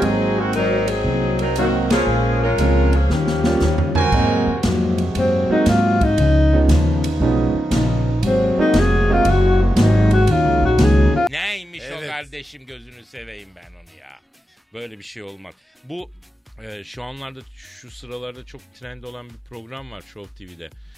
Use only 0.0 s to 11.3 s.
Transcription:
Already playing: grand piano F#3 A#3 C4 D#4, trumpet section F#4 A#4 C5 G#5
0.02 upright bass G#1, steel-string acoustic guitar G#2 F#3 A#3, saxophone section F#3 C4 D#4 G#4, ride
0.06 steel-string acoustic guitar C4
0.38 saxophone section D#3 A#3 C4 F#4
0.53 steel-string acoustic guitar G#2 F#3 A#3, saxophone section F#3 C4 D#4 A#4, hi-hat pedal, ride
0.57 steel-string acoustic guitar C4
0.88 saxophone section F#3 C4 D#4 G#4, ride
1.04 upright bass C2, steel-string acoustic guitar G#2 F#3
1.08 steel-string acoustic guitar A#3 C4
1.39 saxophone section F#3 C4 D#4 A#4, ride
1.56 steel-string acoustic guitar G#2 F#3 A#3, saxophone section D#3 A#3 C4 F#4, grand piano F#3 A#3 C4 D#4, hi-hat pedal, ride
1.60 steel-string acoustic guitar C4
1.90 saxophone section F3 A#3 C#4 G#4, trumpet section F4 A#4 C#5 G#5, snare, ride
2.07 upright bass A#1, steel-string acoustic guitar A#2 F3 G#3 C#4
2.43 saxophone section G#3 C#4 F4 A#4
2.58 upright bass C#2, steel-string acoustic guitar A#2 F3 G#3 C#4, grand piano G#3 C4 C#4 F4, hi-hat pedal, ride
2.93 saxophone section F3 A#3 C#4 G#4, ride
3.09 upright bass D#2, steel-string acoustic guitar D#3 G3 C#4, saxophone section F3 A#3 C#4 G4, snare
3.13 steel-string acoustic guitar F4
3.27 snare
3.44 grand piano G3 A#3 C#4 F4, snare
3.60 upright bass D#2, steel-string acoustic guitar D#3 G3, snare, hi-hat pedal
3.64 steel-string acoustic guitar C#4 F4
3.78 floor tom
3.95 trumpet section F#4 A#4 C5 G#5, floor tom
4.12 upright bass G#2, steel-string acoustic guitar G#2 F#3 A#3 C4, trombone section C3 G#3 A#3 F#4, grand piano F#3 G#3 A#3 C4 D#4, kick, crash
4.47 muted upright bass stroke
4.63 upright bass F2, steel-string acoustic guitar G#2 F#3 A#3 C4, snare, hi-hat pedal, ride
4.98 ride
5.15 upright bass F#2, steel-string acoustic guitar G#2 F#3 A#3 C4, tenor saxophone C4, ride
5.49 grand piano F#3 G#3 A#3 C4 F#4, tenor saxophone D#4, muted upright bass stroke
5.66 upright bass G#2, steel-string acoustic guitar G#2 F#3 A#3 C4, tenor saxophone F4, snare, hi-hat pedal, ride
6.01 tenor saxophone D#4, kick, ride
6.18 upright bass C#2, steel-string acoustic guitar C#3 F3 B3 D#4, trombone section C#3 F3 B3 D#4, ride
6.53 grand piano F3 G#3 B3 C#4 D#4
6.68 upright bass D#2, steel-string acoustic guitar C#3 F3 B3 D#4, snare, hi-hat pedal, ride
7.04 ride
7.20 upright bass B1, steel-string acoustic guitar C#3 F3 B3 D#4, grand piano F3 G#3 B3 C#4 D#4
7.54 muted upright bass stroke
7.71 upright bass A#1, steel-string acoustic guitar C#3 F3 B3, snare, hi-hat pedal, ride
7.75 steel-string acoustic guitar D#4
8.23 upright bass G#1, steel-string acoustic guitar G#2 F#3 A#3 C4, trombone section C3 G#3 A#3 F#4, tenor saxophone C4, ride
8.57 grand piano F#3 G#3 A#3 C4 D#4, tenor saxophone D#4, muted upright bass stroke
8.74 upright bass F1, steel-string acoustic guitar G#2 F#3 A#3 C4, snare, hi-hat pedal, ride
8.80 tenor saxophone G#4
9.09 grand piano F#3 G#3 A#3 C4 D#4, tenor saxophone F4
9.25 upright bass F#1, steel-string acoustic guitar G#2 F#3 A#3 C4, ride
9.30 tenor saxophone F#4
9.63 tenor saxophone A#3
9.76 upright bass G#1, steel-string acoustic guitar G#2 F#3 A#3 C4, snare, hi-hat pedal, ride
9.80 tenor saxophone D#4
10.11 tenor saxophone F#4, ride
10.27 upright bass D#2, trombone section C#3 F#3 D#4, steel-string acoustic guitar D#3 A#3 C#4 F#4, tenor saxophone F4, ride
10.45 upright bass C#2
10.62 upright bass A#1, tenor saxophone F#4
10.78 upright bass C#2, steel-string acoustic guitar D#3 A#3 C#4 F#4, snare, hi-hat pedal, ride
10.84 tenor saxophone G#4
11.16 tenor saxophone F4

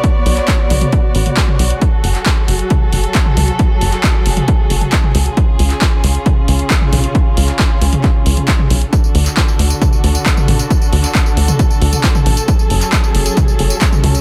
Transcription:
Already playing: string section B3 F#4 C#5 D5
0.04 kick, closed hi-hat
0.26 analog synth bass B1, open hi-hat
0.37 clap, closed hi-hat
0.48 kick, clap, closed hi-hat
0.70 analog synth bass B1, open hi-hat, mid tom
0.81 closed hi-hat, mid tom
0.92 kick, closed hi-hat
1.15 analog synth bass A1, open hi-hat
1.26 closed hi-hat, mid tom
1.37 kick, clap, closed hi-hat
1.48 mid tom
1.59 analog synth bass B1, open hi-hat
1.70 closed hi-hat
1.81 string section F#3 G#4 A4, kick, closed hi-hat
2.04 analog synth bass F#1, open hi-hat
2.15 clap, closed hi-hat
2.26 kick, clap, closed hi-hat
2.48 analog synth bass F#1, open hi-hat
2.59 closed hi-hat
2.70 kick, closed hi-hat, mid tom
2.92 analog synth bass F#1, open hi-hat
3.04 closed hi-hat
3.15 kick, clap, closed hi-hat
3.26 mid tom
3.37 analog synth bass C#2, open hi-hat, mid tom
3.48 closed hi-hat
3.59 kick, closed hi-hat
3.81 analog synth bass F#1, open hi-hat
3.92 clap, closed hi-hat
4.04 kick, clap, closed hi-hat
4.26 analog synth bass F#1, open hi-hat
4.37 closed hi-hat, mid tom
4.48 kick, closed hi-hat
4.70 analog synth bass F#1, open hi-hat
4.81 closed hi-hat, mid tom
4.92 kick, clap, closed hi-hat
5.04 mid tom
5.15 analog synth bass C#2, open hi-hat
5.26 closed hi-hat
5.37 string section C#3 C#4 F4, kick, closed hi-hat
5.59 analog synth bass C#2, open hi-hat
5.70 clap, closed hi-hat
5.82 kick, clap, closed hi-hat
6.04 analog synth bass C#2, open hi-hat
6.15 closed hi-hat
6.26 kick, closed hi-hat, mid tom
6.48 analog synth bass C#2, open hi-hat
6.59 closed hi-hat
6.70 kick, clap, closed hi-hat
6.81 mid tom
6.93 analog synth bass B1, open hi-hat, mid tom
7.04 closed hi-hat
7.15 kick, closed hi-hat
7.37 analog synth bass C#2, open hi-hat
7.48 clap, closed hi-hat
7.59 kick, clap, closed hi-hat
7.81 analog synth bass C#2, open hi-hat
7.93 closed hi-hat, mid tom
8.04 kick, clap, closed hi-hat
8.26 analog synth bass C#2, open hi-hat
8.37 closed hi-hat, mid tom
8.48 kick, clap, closed hi-hat
8.59 mid tom
8.70 analog synth bass B1, open hi-hat
8.81 closed hi-hat
8.93 string section D3 D4 F#4 A4, kick, closed hi-hat, tambourine
9.04 tambourine
9.15 analog synth bass D2, open hi-hat
9.26 clap, closed hi-hat, tambourine
9.37 kick, clap, closed hi-hat, tambourine
9.48 tambourine
9.59 analog synth bass D2, open hi-hat
9.70 closed hi-hat, tambourine
9.82 kick, closed hi-hat, mid tom, tambourine
9.93 tambourine
10.04 analog synth bass D2, open hi-hat
10.15 closed hi-hat, tambourine
10.26 kick, clap, closed hi-hat, tambourine
10.37 mid tom, tambourine
10.48 analog synth bass A1, open hi-hat, mid tom
10.59 closed hi-hat, tambourine
10.70 kick, closed hi-hat, tambourine
10.82 tambourine
10.93 analog synth bass D2, open hi-hat
11.04 clap, closed hi-hat, tambourine
11.15 kick, clap, closed hi-hat, tambourine
11.26 tambourine
11.37 analog synth bass D2, open hi-hat
11.48 closed hi-hat, mid tom, tambourine
11.59 kick, closed hi-hat, tambourine
11.70 tambourine
11.81 analog synth bass D2, open hi-hat
11.93 closed hi-hat, mid tom, tambourine
12.04 kick, clap, closed hi-hat, tambourine
12.15 mid tom, tambourine
12.26 analog synth bass A1, open hi-hat
12.37 closed hi-hat, tambourine
12.48 string section F#3 C#4 G#4, kick, closed hi-hat, tambourine
12.59 tambourine
12.70 analog synth bass F#1, open hi-hat
12.81 clap, closed hi-hat, tambourine
12.92 kick, clap, closed hi-hat, tambourine
13.04 tambourine
13.15 analog synth bass F#1, open hi-hat
13.26 closed hi-hat, tambourine
13.37 kick, closed hi-hat, mid tom, tambourine
13.48 tambourine
13.59 analog synth bass F#1, open hi-hat
13.70 closed hi-hat, tambourine
13.81 kick, clap, closed hi-hat, tambourine
13.92 mid tom, tambourine
14.04 analog synth bass C#2, open hi-hat, mid tom
14.15 closed hi-hat, tambourine

